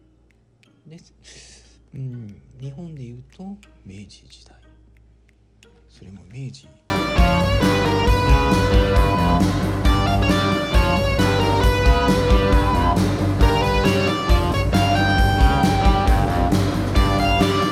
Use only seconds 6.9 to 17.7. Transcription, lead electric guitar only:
6.90 7.19 D5 medium
7.17 7.59 C#5 medium
7.61 7.85 B4 medium
7.86 8.07 A#4 medium
8.07 9.37 B4 medium
9.86 10.07 D5 medium
10.07 10.12 F5 medium
10.23 10.29 C#5 medium
10.30 10.76 D5 medium
10.75 11.16 C#5 medium
11.19 11.39 B4 medium
11.40 11.61 A#4 medium
11.61 12.91 B4 medium
13.43 13.62 A#4 medium
13.62 13.83 B4 medium
13.85 14.07 C#5 medium
14.08 14.29 D5 medium
14.30 14.36 D5 medium
14.54 14.60 C#5 medium
14.74 14.94 F5 medium
14.95 16.25 G5 medium
16.95 17.16 D5 medium
17.20 17.41 F5 medium
17.43 17.71 D5 medium

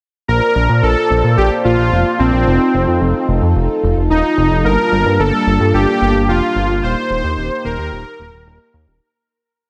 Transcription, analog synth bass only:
0.28 0.41 A#1 loud
0.56 0.68 A#1 medium
0.69 0.82 A#2 medium
0.83 0.95 A#1 loud
1.10 1.22 A#1 medium
1.24 1.36 A#2 medium
1.37 1.50 A#1 medium
1.65 1.77 A#1 loud
1.78 1.91 A#1 medium
1.92 2.04 F1 loud
2.19 2.32 A#1 loud
2.33 2.45 A#1 medium
2.47 2.59 F1 loud
2.74 2.86 F1 medium
2.87 3.00 F2 medium
3.01 3.13 F1 loud
3.28 3.41 F1 medium
3.42 3.54 F2 medium
3.56 3.68 F1 loud
3.83 3.95 F1 medium
3.97 4.09 F1 medium
4.10 4.22 D#1 loud
4.37 4.50 F1 medium
4.51 4.63 F1 medium
4.65 4.77 G1 loud
4.92 5.04 G1 medium
5.06 5.18 G2 medium
5.19 5.32 G1 loud
5.47 5.59 G1 medium
5.60 5.72 G2 medium
5.74 5.86 G1 medium
6.01 6.13 G1 loud
6.15 6.27 G1 medium
6.28 6.41 F1 loud
6.56 6.68 G1 loud
6.69 6.82 G1 medium
6.83 6.95 D#1 loud
7.10 7.22 D#1 medium
7.24 7.36 D#2 medium
7.37 7.50 D#1 loud
7.65 7.77 D#1 medium
7.78 7.91 D#2 medium
7.92 8.04 D#1 medium
8.19 8.32 D#1 medium
8.33 8.45 D#1 medium
8.46 8.59 D#1 loud
8.74 8.86 D#2 medium
8.87 9.00 D#1 medium

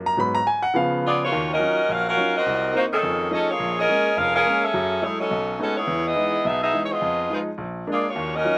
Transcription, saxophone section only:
1.06 1.20 B3 loud
1.06 1.20 F4 medium
1.06 1.20 G#4 loud
1.06 1.20 D5 loud
1.23 1.48 A#3 medium
1.23 1.48 F4 medium
1.23 1.48 F#4 medium
1.23 1.48 C#5 loud
1.52 1.90 C#4 medium
1.52 1.90 F#4 medium
1.52 1.90 A#4 loud
1.52 1.90 D#5 loud
1.91 2.07 C#4 loud
1.91 2.07 F#4 loud
1.91 2.06 A#4 loud
1.91 2.06 F5 loud
2.08 2.33 C#4 loud
2.08 2.33 F#4 loud
2.08 2.33 A#4 medium
2.08 2.33 F5 loud
2.36 2.72 C4 medium
2.36 2.72 F#4 loud
2.36 2.72 A#4 medium
2.36 2.72 D#5 loud
2.76 2.83 A#3 medium
2.76 2.83 D#4 medium
2.76 2.83 F#4 medium
2.76 2.83 C5 loud
2.92 3.29 D#3 loud
2.92 3.29 C#4 medium
2.92 3.29 G#4 medium
2.92 3.29 A4 loud
3.32 3.47 C#4 loud
3.32 3.47 G#4 medium
3.32 3.47 A4 medium
3.32 3.47 D#5 loud
3.49 3.77 A#3 medium
3.49 3.77 F4 medium
3.49 3.77 G#4 medium
3.49 3.77 C#5 loud
3.78 4.15 C#4 loud
3.78 4.15 G#4 loud
3.78 4.14 A#4 loud
3.78 4.15 D#5 loud
4.18 4.34 C#4 loud
4.18 4.34 G#4 medium
4.18 4.33 A#4 loud
4.18 4.33 F5 loud
4.35 4.61 C#4 loud
4.35 4.61 G#4 loud
4.35 4.60 A#4 loud
4.35 4.60 F5 loud
4.63 5.02 C#4 medium
4.63 5.02 G#4 medium
4.63 5.02 A4 medium
4.63 5.03 E5 loud
5.03 5.19 A3 medium
5.03 5.19 E4 medium
5.03 5.19 G#4 medium
5.03 5.19 C#5 loud
5.20 5.57 F#3 medium
5.20 5.57 C#4 medium
5.20 5.57 D#4 medium
5.20 5.57 A4 loud
5.61 5.77 C#4 medium
5.61 5.77 F#4 medium
5.61 5.77 A4 medium
5.61 5.77 D#5 medium
5.76 6.02 B3 medium
5.76 6.02 E4 medium
5.76 6.03 G#4 medium
5.76 6.02 C#5 loud
6.05 6.44 B3 medium
6.05 6.45 E4 loud
6.05 6.44 G#4 medium
6.05 6.45 D#5 loud
6.45 6.61 B3 medium
6.45 6.61 D#4 medium
6.45 6.61 G#4 medium
6.45 6.61 E5 loud
6.62 6.80 B3 medium
6.62 6.80 D#4 loud
6.62 6.81 G#4 medium
6.62 6.81 E5 loud
6.83 6.91 C#5 medium
6.91 7.30 B3 medium
6.91 7.30 F4 medium
6.91 7.30 G#4 medium
6.91 7.30 D#5 medium
7.32 7.39 G#3 medium
7.32 7.39 D#4 medium
7.32 7.40 F4 medium
7.32 7.39 B4 medium
7.91 8.05 A#3 medium
7.91 8.05 F4 medium
7.91 8.05 G#4 medium
7.91 8.05 D5 medium
8.08 8.34 A#3 medium
8.08 8.34 F4 medium
8.08 8.34 F#4 medium
8.08 8.34 C#5 loud
8.35 8.58 C#4 loud
8.35 8.58 F#4 medium
8.35 8.58 A#4 medium
8.35 8.58 D#5 loud

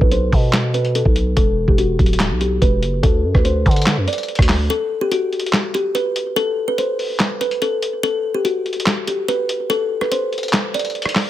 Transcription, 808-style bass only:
0.01 0.31 B1 loud
0.33 1.03 B2 loud
1.05 1.35 B1 loud
1.37 1.67 E1 loud
1.68 1.98 E1 loud
1.99 2.32 D1 loud
2.30 2.60 B1 loud
2.62 2.84 E1 loud
2.83 3.02 F#1 loud
3.03 3.26 D2 loud
3.24 3.34 F#2 loud
3.35 3.65 D2 loud
3.66 3.99 D3 loud
3.97 4.07 F#2 loud
4.39 4.69 D2 loud

